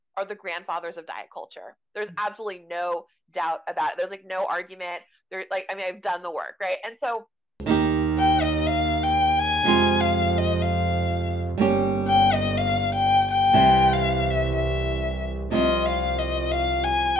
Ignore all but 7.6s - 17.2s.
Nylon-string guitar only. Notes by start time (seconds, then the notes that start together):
7.66 D#3 A#3 D#4
7.70 G4
9.64 C3 F3 G#3 C4
9.68 F4
11.58 G3 A#3 C#4 G4
13.53 C3 E3 G3 C4
15.51 C3 F3 G3 C4 F4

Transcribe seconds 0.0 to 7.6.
are the grandfathers of diet culture. There's mm-hmm. absolutely no doubt about it. There's like no argument. There's like I mean I've done the work, right? And so